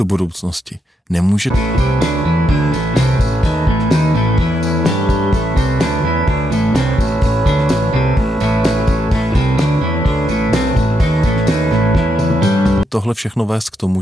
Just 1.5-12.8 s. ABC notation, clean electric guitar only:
X:1
M:4/4
L:1/8
Q:1/4=127
K:Amix
V:1 name="Clean electric guitar" clef=bass
A,, =C, D, E, D, A,, C, A,, | ^D, A,, D, A,, E,2 G,2 | A,, =C, D, E, D, A,, C, A,, | A,, D, A,, =C, A,, A,,3 |
A,, =C, D, E, D, A,, C, A,, | ^D, A,, D, A,, E,2 G,2 |]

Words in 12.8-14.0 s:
tohle všechno vést k tomu,